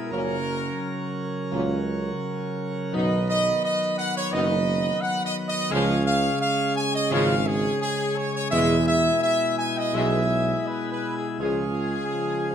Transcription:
Already playing: B2 G#3 E4 G#4 A#4
0.10 F#1 A#2 C#3 F#3 A#3 C#4 A#4
1.51 C#2 A#2 F#3 A#3 C#4
2.93 B1 F#2 D#3 F#3 B3 D#4 B4 D#5
3.29 D#5
3.64 D#5
3.98 F#5
4.17 C#5
4.31 F#1 F#2 F#3 B3 D#4 D#5
5.02 F#5
5.25 D#5
5.48 D#5
5.70 C#2 C#3 F3 G#3 C#4 G#4 F5
6.06 F5
6.41 F5
6.76 G#5
6.95 D#5
7.11 G#1 C#3 F3 G#3 G#4 F5
7.47 G#4
7.82 G#4
8.17 C#5
8.35 C#5
8.50 E2 B2 G#3 E4 G#4 E5
8.87 E5
9.23 E5
9.58 G#5
9.78 D#5
9.93 B1 B2 G#3 G#4 E5
10.67 B4
10.92 B4
11.17 G#4
11.38 C#2 C#3 F3 G#3 F4 G#4
12.12 F3
12.49 F3

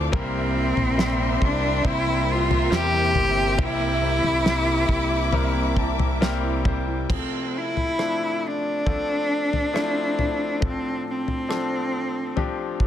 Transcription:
Already playing: E3 F3 A3 C4 D4 A4 D6
0.12 C2 G2 C3 G3 A#3 C4 E4 G4 A#4 E5 C6, kick, floor tom
0.34 A#3
0.56 E4
0.77 A#1 A#3, floor tom
0.97 G3 A#3 C4 E4 G4, snare
1.21 E4
1.42 C2 D4 G4, kick
1.64 E4
1.84 C2 C3 G3 A#3 C4 E4 G4 C5 E5, kick, floor tom
2.06 A#3
2.31 F4
2.50 A#3, floor tom
2.71 E2 G3 A#3 C4 E4 G4, snare
2.93 E4
3.15 G1 G4, floor tom
3.36 E4
3.58 C2 G2 C3 G3 A#3 C4 E4 G4 D6, kick, floor tom
3.62 E4
3.79 A#3
4.01 E4
4.23 C2 A#3, floor tom
4.44 G3 A#3 C4 E4 G4, snare
4.66 E4
4.89 C2 G4, kick
5.11 E4
5.32 C3 G3 A#3 C4 E4 G4 A#4, floor tom
5.55 A#3
5.76 E4 A5, kick
5.99 A#3, floor tom
6.21 G3 A#3 C4 E4 G4 A#4 G5, snare
6.43 E4
6.65 G4 C5, kick, floor tom
6.87 E4
7.09 C3 F3 A3 C4 G#4, kick, floor tom, crash
7.17 A4
7.58 E4
7.77 floor tom
7.98 F3 A3 C4 D4, cross-stick
8.47 D4
8.86 F3 A3 C4 A4, kick, floor tom
9.53 floor tom
9.73 F3 A3 C4 E4, cross-stick
10.19 floor tom
10.61 A2 F3 C4 D4 A4, kick, floor tom
10.67 C4
11.10 C4
11.28 floor tom
11.49 F3 C4 D4 A4, cross-stick
12.36 F3 C4 D4 G4, floor tom
12.80 kick

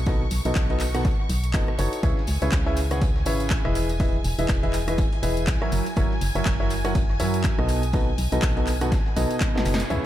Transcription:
Already playing: B1 C#6
0.06 B2 D#4 F#4 A4 B4 D#5, kick, closed hi-hat, open hi-hat, tambourine
0.31 B1, closed hi-hat, open hi-hat, tambourine
0.45 B1 B2 D#4 F#4 A4 B4 D#5, closed hi-hat, tambourine
0.55 B1, kick, snare, clap, closed hi-hat, tambourine
0.70 B2 D#4 F#4 A4 B4 D#5, closed hi-hat
0.80 clap, closed hi-hat, open hi-hat, tambourine
0.94 B2 D#4 F#4 A4 B4 F#5, cross-stick, snare, closed hi-hat, tambourine
1.05 kick, snare, closed hi-hat, tambourine
1.29 B1, closed hi-hat, open hi-hat, tambourine
1.44 closed hi-hat, tambourine
1.54 F#1 B2 D#4 F#4 A4 B4 D#5, kick, snare, clap, closed hi-hat, tambourine
1.68 cross-stick
1.78 F#1 D#4 F#4 A4 B4 C#5, closed hi-hat, open hi-hat, tambourine
1.93 closed hi-hat, tambourine
2.03 C#2 C#3 E4 G#4 B4 C#5 E5 G#5, kick, closed hi-hat, tambourine
2.17 snare
2.27 C#2, snare, closed hi-hat, open hi-hat, tambourine
2.42 C#2 C#3 E4 G#4 B4 C#5 E5, closed hi-hat, tambourine
2.52 C#2, kick, snare, clap, closed hi-hat, tambourine
2.66 C#3 E4 G#4 B4 C#5 E5, snare
2.76 closed hi-hat, open hi-hat, tambourine
2.91 C#3 E4 G#4 B4 C#5 F#5, cross-stick, closed hi-hat, tambourine
3.01 kick, closed hi-hat, tambourine
3.16 snare
3.26 G#1 C#3 E4 G#4 B4 C#5 E5, closed hi-hat, open hi-hat, tambourine
3.40 closed hi-hat, tambourine
3.50 kick, snare, clap, closed hi-hat, tambourine
3.65 E1 E3 E4 G#4 B4 D#5 E5, cross-stick
3.75 closed hi-hat, open hi-hat, tambourine
3.89 closed hi-hat, tambourine
4.00 E3 E4 G#4 B4 D#5 E5, kick, closed hi-hat, open hi-hat, tambourine
4.24 E1, closed hi-hat, open hi-hat, tambourine
4.39 E1 E3 E4 G#4 B4 D#5 E5, closed hi-hat, tambourine
4.48 E1, kick, snare, clap, closed hi-hat, tambourine
4.63 E3 E4 G#4 B4 D#5 E5, closed hi-hat
4.73 clap, closed hi-hat, open hi-hat, tambourine
4.87 E3 E4 G#4 B4 D#5 E5, cross-stick, closed hi-hat, tambourine
4.98 kick, closed hi-hat, tambourine
5.13 closed hi-hat
5.23 E1 E3 E4 G#4 B4 D#5 E5, closed hi-hat, open hi-hat, tambourine
5.37 closed hi-hat, tambourine
5.47 B1, kick, snare, clap, closed hi-hat
5.62 F#3 E4 F#4 A#4 C#5 E5, cross-stick
5.72 F#1, closed hi-hat, open hi-hat, tambourine
5.86 closed hi-hat, tambourine
5.96 F#1 F#3 E4 F#4 A#4 C#5 E5, kick, closed hi-hat, tambourine
6.11 snare
6.21 F#1, snare, closed hi-hat, open hi-hat, tambourine
6.35 F#1 F#3 E4 F#4 A#4 C#5 E5, closed hi-hat, tambourine
6.45 F#1, kick, snare, clap, closed hi-hat
6.60 F#3 E4 F#4 A#4 C#5 E5, snare
6.70 snare, closed hi-hat, open hi-hat, tambourine
6.84 F#3 E4 F#4 A#4 C#5 F#5, cross-stick, closed hi-hat, tambourine
6.95 kick, closed hi-hat, tambourine
7.09 snare
7.20 F#2 F#3 E4 F#4 A#4 C#5 E5, closed hi-hat, open hi-hat, tambourine
7.34 closed hi-hat, tambourine
7.44 kick, snare, clap, closed hi-hat, tambourine
7.58 B1 B2 D#4 F#4 A4 B4 D#5, cross-stick
7.68 closed hi-hat, open hi-hat, tambourine
7.83 closed hi-hat, tambourine
7.93 B2 D#4 F#4 A4 B4 D#5, kick, closed hi-hat, open hi-hat, tambourine
8.18 B1, closed hi-hat, open hi-hat, tambourine
8.32 B1 B2 D#4 F#4 A4 B4 D#5, closed hi-hat, tambourine
8.42 B1, kick, snare, clap, closed hi-hat, tambourine
8.57 B2 D#4 F#4 A4 B4 D#5, closed hi-hat
8.67 clap, closed hi-hat, open hi-hat, tambourine
8.81 B2 D#4 F#4 A4 B4 F#5, cross-stick, closed hi-hat, tambourine
8.92 kick, snare, closed hi-hat, tambourine
9.06 snare
9.16 B1 B2 D#4 F#4 A4 B4 D#5, snare, closed hi-hat, open hi-hat, tambourine
9.31 closed hi-hat, tambourine
9.40 kick, snare, clap, closed hi-hat, tambourine
9.55 B2 D#4 F#4 A4 B4 D#5, snare
9.58 snare
9.65 F#1, snare, closed hi-hat, open hi-hat, tambourine
9.74 snare
9.79 snare, closed hi-hat, tambourine
9.90 C#2 C#3 E4 G#4 B4 C#5 E5 F#5, closed hi-hat, tambourine, impact

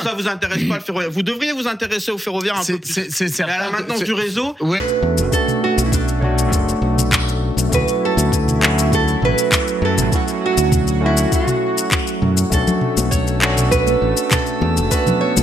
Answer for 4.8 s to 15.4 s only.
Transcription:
Already playing: A3 C#4 D4 F#4 B4
4.88 shaker
5.02 E2
5.18 F#1, shaker
5.30 A3 C#4 D4 A4, kick, shaker
5.35 F#4
5.48 mid tom, shaker
5.64 F#4
5.78 B1, shaker
5.86 E4
5.92 D4, kick, shaker
6.08 shaker
6.20 A3 D4 C#5, mid tom
6.24 F#4
6.38 shaker
6.52 F#1, kick, shaker
6.69 shaker
6.82 B1
6.98 mid tom, shaker
7.12 kick, clap, shaker
7.29 shaker
7.57 B1, shaker
7.69 D2 F#3 A3 C#4 E4, kick, mid tom, shaker
7.74 F#4 B4
7.88 shaker
8.05 A4
8.17 D2, shaker
8.32 kick, shaker
8.48 mid tom, shaker
8.60 A3 C#4 E4, clap
8.65 F#4
8.79 shaker
8.92 A4, kick, shaker
9.08 shaker
9.22 A1 B4, mid tom
9.38 shaker
9.52 kick, clap, shaker
9.68 shaker
9.82 F#2 A4
9.98 A1, mid tom, shaker
10.09 A3 C#4 E4 F#4, kick, shaker
10.15 F#4
10.28 shaker
10.46 F#4
10.57 D2, shaker
10.72 kick, mid tom, shaker
10.87 shaker
11.00 A3 C#4 E4
11.05 E4 F#4
11.17 shaker
11.32 F#4, kick, shaker
11.47 mid tom, shaker
11.78 shaker
11.92 kick, clap, shaker
12.07 shaker
12.22 F#2, mid tom
12.37 shaker
12.50 B1 A3 C#4 D4 A4 A5, kick, shaker
12.55 F#4
12.67 low conga, shaker
12.81 mid tom
12.97 B1, high conga, shaker
13.11 C#5, kick, shaker
13.27 shaker
13.40 A3 C#4 D4, clap
13.45 F#4
13.57 mid tom, shaker
13.71 B4, kick, shaker
13.87 high conga, shaker
14.02 A1
14.17 shaker
14.31 A4, kick, clap, mid tom, shaker
14.46 shaker
14.61 E2, high conga
14.77 F#1, shaker
14.90 A3 B3 C#4 D4 B4, kick, shaker
14.94 F#4
15.06 mid tom, low conga, shaker
15.21 C#5
15.37 B1, high conga, shaker

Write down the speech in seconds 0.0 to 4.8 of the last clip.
que ça vous intéresse pas le ferroviaire. Vous devriez vous intéresser au ferroviaire un peu C'est plus. c'est- certain. à la maintenance du réseau Oui.